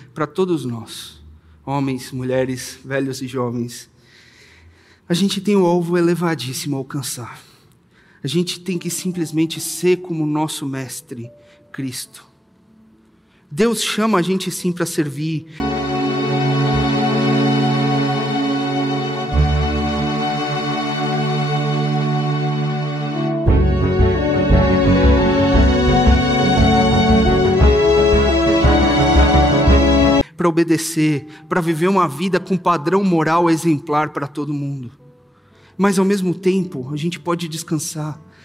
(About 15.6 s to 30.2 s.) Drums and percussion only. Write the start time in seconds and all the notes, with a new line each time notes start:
16.74 taiko
19.33 taiko
23.47 taiko
23.99 taiko
24.52 taiko
25.03 taiko
25.55 taiko
26.07 taiko
26.58 taiko
27.09 taiko
27.61 taiko
28.13 taiko
28.64 taiko
29.15 taiko
29.67 taiko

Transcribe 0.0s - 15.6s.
para todos nós, homens, mulheres, velhos e jovens, a gente tem o alvo elevadíssimo a alcançar. A gente tem que simplesmente ser como nosso Mestre, Cristo. Deus chama a gente sim para servir,